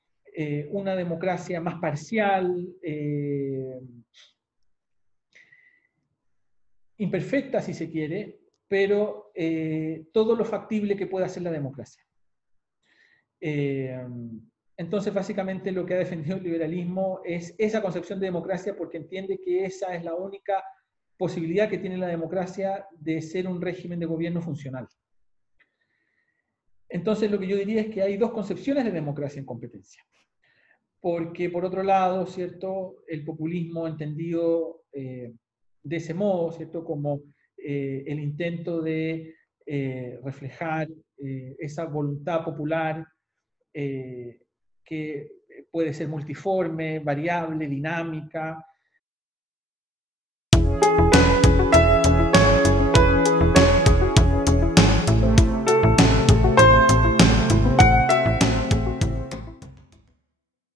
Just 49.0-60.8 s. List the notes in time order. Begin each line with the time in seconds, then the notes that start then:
50.53 E1 E3 C#4 E4 G#4, kick, closed hi-hat
50.82 G#4, closed hi-hat
50.98 E1 E4
51.12 E1 F#4 B4, snare, closed hi-hat
51.44 E1 G#4, kick, closed hi-hat
51.59 F#4
51.72 E1 E4 E5, closed hi-hat
52.04 E1 C#4, closed hi-hat
52.20 E4
52.33 G#1 C#4 C#5, snare, closed hi-hat
52.65 F#1 E4, closed hi-hat
52.80 C#4
52.94 E1 E4 B4, kick, closed hi-hat
53.25 G#4, closed hi-hat
53.41 E1 E4
53.55 E1 F#4 C#5, snare, closed hi-hat
53.86 E1 G#4, kick, closed hi-hat
54.02 F#4
54.17 E1 E4, kick, closed hi-hat
54.47 E1 C#4, closed hi-hat
54.62 E4
54.77 G#1 C#4, snare, closed hi-hat
55.07 A1 C3 A3 E4, closed hi-hat
55.23 C4
55.38 E4, kick, closed hi-hat
55.67 F#4 A4, closed hi-hat
55.83 A1 E4
55.98 A1 F#4, snare, closed hi-hat
56.29 A1 G#4, kick, closed hi-hat
56.44 F#4
56.57 A1 E4 C5, closed hi-hat
56.89 A1 C4, closed hi-hat
57.05 E4
57.19 A1 C4, snare, closed hi-hat
57.50 G#1 C4 E4, closed hi-hat
57.65 B3
57.79 A1 E4 F#5, kick, closed hi-hat
58.09 F#4 E5, closed hi-hat
58.26 A1 E4
58.41 A1 F#4, snare, closed hi-hat
58.71 A1 G#4, kick, closed hi-hat
58.86 F#4
59.01 A1 E4, kick, closed hi-hat, high tom
59.31 A1 C4, closed hi-hat, mid tom
59.47 E4
59.62 C2 C4, closed hi-hat, mid tom
59.77 mid tom
59.92 G#1 E4, closed hi-hat, floor tom
60.08 B3, floor tom